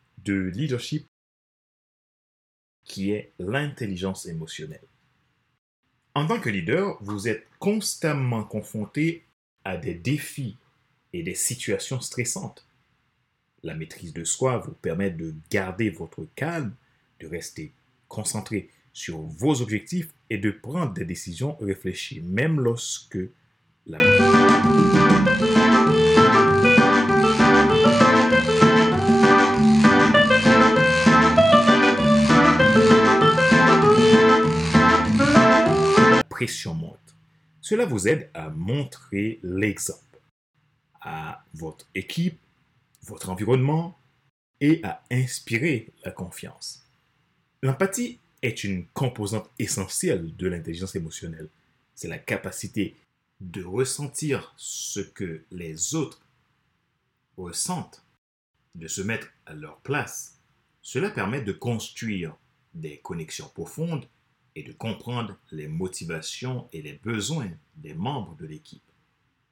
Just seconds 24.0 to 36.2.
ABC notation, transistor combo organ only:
X:1
M:4/4
L:1/8
Q:1/4=196
K:Am
V:1 name="Transistor combo organ"
z2 [B,DG] z3 [B,DG] z | z2 [CEA] z3 [CEA] z | z2 [B,DG] z3 [B,DG] z | z2 [CEA] z3 [CEA] z |
z2 [B,DG] z3 [B,DG] z | z2 [CEA] z3 [CEA] z | z2 [B,DG] z3 [B,DE] z | z2 [CEA] z3 [CEA] z |
z2 [CEA] z3 [CEA] z | z2 [CEA] z3 [CEA] z |]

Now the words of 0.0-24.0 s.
de leadership qui est l'intelligence émotionnelle. En tant que leader, vous êtes constamment confronté à des défis et des situations stressantes. La maîtrise de soi vous permet de garder votre calme, de rester concentré sur vos objectifs et de prendre des décisions réfléchies, même lorsque la